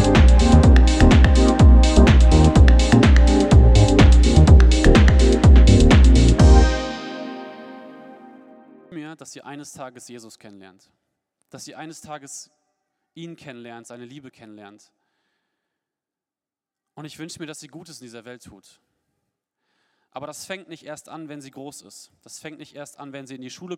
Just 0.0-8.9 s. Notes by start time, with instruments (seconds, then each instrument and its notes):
Already playing: string machine D4 G#4 C5 G5
0.04 analog synth bass G#1, analog polysynth G#3 C4 D4 G4, closed hi-hat
0.15 analog synth bass G#1, kick, snare, closed hi-hat
0.28 closed hi-hat
0.39 analog synth bass D#2, analog polysynth A#3 C4 F4 G4, string machine D#4, open hi-hat
0.52 analog synth bass D#2, closed hi-hat
0.63 analog synth bass D#2, analog polysynth A#3 C4 F4 G4, kick, closed hi-hat
0.76 finger snap
0.87 open hi-hat
1.00 analog synth bass D#1, analog polysynth A#3 C4 F4 G4, finger snap, closed hi-hat
1.11 kick, snare, closed hi-hat
1.24 finger snap, kick
1.35 analog polysynth A#3 C4 F4 G4, open hi-hat
1.48 closed hi-hat
1.59 analog polysynth A#3 C4 F4 G4, kick, closed hi-hat
1.83 open hi-hat
1.96 analog synth bass C2, analog polysynth A#3 C4 F4 G4, closed hi-hat
2.07 analog synth bass C2, kick, snare, closed hi-hat
2.20 closed hi-hat
2.31 analog synth bass D#2, analog polysynth A#3 C4 F4 G4, open hi-hat
2.44 closed hi-hat
2.55 analog synth bass A#1, analog polysynth G#3 C4 D4 G4, string machine D4 G#4 C5, kick, closed hi-hat
2.68 finger snap
2.79 open hi-hat
2.92 analog synth bass A#2, analog polysynth G#3 C4 D4 G4, finger snap, closed hi-hat
3.03 kick, snare, closed hi-hat
3.16 finger snap
3.27 analog polysynth G#3 C4 D4 G4, open hi-hat
3.40 closed hi-hat
3.51 analog synth bass A#1, analog polysynth G#3 C4 D4 G4, kick, closed hi-hat
3.75 analog synth bass G#2, open hi-hat
3.88 analog synth bass G#1, analog polysynth G#3 C4 D4 G4, closed hi-hat
3.99 analog synth bass G#1, kick, snare, closed hi-hat
4.12 closed hi-hat
4.23 analog synth bass D#2, analog polysynth A#3 C4 F4 G4, string machine D#4 G5, open hi-hat
4.36 analog synth bass D#2, closed hi-hat
4.47 analog synth bass D#2, analog polysynth A#3 C4 F4 G4, kick, closed hi-hat
4.60 finger snap
4.71 open hi-hat
4.84 analog synth bass D#1, analog polysynth A#3 C4 F4 G4, finger snap, closed hi-hat
4.95 kick, snare, closed hi-hat
5.08 finger snap, kick
5.19 analog polysynth A#3 C4 F4 G4, open hi-hat
5.32 closed hi-hat
5.43 analog polysynth A#3 C4 F4 G4, kick, closed hi-hat
5.56 snare
5.67 analog synth bass G2, analog polysynth A#3 C4 F4 G4, open hi-hat
5.80 analog synth bass D#1, closed hi-hat
5.91 kick, snare, closed hi-hat
6.03 analog polysynth A#3 C4 F4 G4, closed hi-hat
6.15 analog synth bass A#1, open hi-hat
6.28 closed hi-hat
6.38 analog synth bass D#2, analog polysynth A#3 C4 F4 G4, string machine D#4 C5 G5, kick, crash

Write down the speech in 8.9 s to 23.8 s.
mir, dass sie eines Tages Jesus kennenlernt. Dass sie eines Tages ihn kennenlernt, seine Liebe kennenlernt. Und ich wünsche mir, dass sie Gutes in dieser Welt tut. Aber das fängt nicht erst an, wenn sie groß ist. Das fängt nicht erst an, wenn sie in die Schule